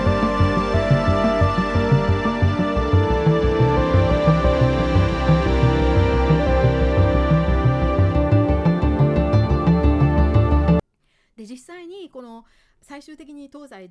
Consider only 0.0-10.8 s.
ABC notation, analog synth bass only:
X:1
M:4/4
L:1/16
Q:1/4=89
K:Cmix
V:1 name="Analog synth bass" clef=bass
G,, B, G,, G, G,, D, G,, B, G,, G, G,, D, G,, B, G,, G, | C,, G,, C,, E, C,, C, C,, G,, C,, E, C,, C, C,, G,, C,, E, | C,, C, C,, G,, C,, E, C,, C, C,, G,, C,, E, C,, C, C,, G,, | D,, A,, D,, F, D,, D, D,, A,, D,, F, D,, D, D,, A,, D,, F, |]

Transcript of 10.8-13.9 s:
で実際にこの最終的に東西